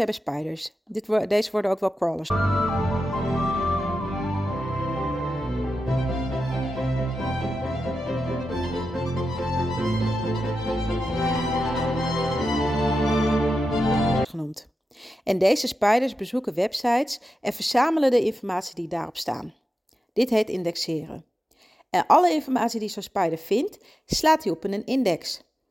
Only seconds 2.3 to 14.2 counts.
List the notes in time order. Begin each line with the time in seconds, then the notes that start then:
Already playing: G1 G2 A3 E4 D5
2.36 F6
2.46 E6
2.68 F1 F2 D4 G5
2.81 A5
2.91 B5
3.12 E1 E2 G3 G4 E5 C6
3.35 D6
3.56 F1 F2 F4 D5
3.78 D5 C6
4.01 G1 G2 G3 D4 D5 B5
4.12 G5
4.24 A5
4.34 B5
4.45 C2 C3 E3 E4 C5 C6
4.95 D2 D3 G4
5.18 A4
5.42 B1 B2
5.63 G4
5.86 C2 C3 G3 C4 E4 C5 E5
5.98 G5
6.08 G3 C4 E4 C5 F5
6.31 C2 C3 G3 C4 E4 C5 E5
6.41 A5
6.52 G3 C4 E4 C5 G5
6.64 F5
6.74 C2 C3 G3 C4 E4 C5 E5
6.97 G3 C4 E4 C5
7.08 F5
7.17 E1 E2 G3 C4 E4 C5 G5
7.40 G3 C4 E4 C5 E5
7.61 E1 E2 G3 C4 E4 C5 E5
7.75 F5
7.84 G3 C4 E4 C5 E5
7.95 D5
8.06 E1 E2 G3 C4 E4 C5
8.18 E5
8.27 G3 C4 E4 C5 D5
8.40 C5
8.49 F1 F2 F3 C4 A4 C5 A5
8.63 C6
8.72 F3 C4 A4 C5 B5
8.94 F1 F2 F3 C4 A4 C5 A5
9.05 D6
9.15 F3 C4 A4 C5 C6
9.28 B5
9.37 F1 F2 F3 C4 A4 C5 A5
9.58 F3 C4 A4 C5
9.70 B5
9.78 A1 A2 F3 C4 A4 C5 C6
10.00 F3 C4 A4 C5 A5
10.22 A1 A2 F3 C4 A4 C5 A5
10.34 B5
10.43 F3 C4 A4 C5 A5
10.56 G5
10.66 A1 A2 F3 C4 A4 C5 A5
10.77 G5
10.87 F3 C4 A4 C5 F5
11.00 C6
11.09 E1 E2 E3 C4 G4 C5 G5
11.34 B5
11.52 E3 C4 G4 C5 C6
11.64 A5
11.75 B5
11.95 E3 C4 G4 C5 C6
12.17 B4
12.30 C6
12.39 D2 A3 D4 F4 A4 B5
12.62 A5
13.05 D6
13.69 F1 F2 A3 D4 F4 A4 F5
13.82 G5
13.92 B4 F5
14.13 G1 G2 G3 C4 G4 C5 E5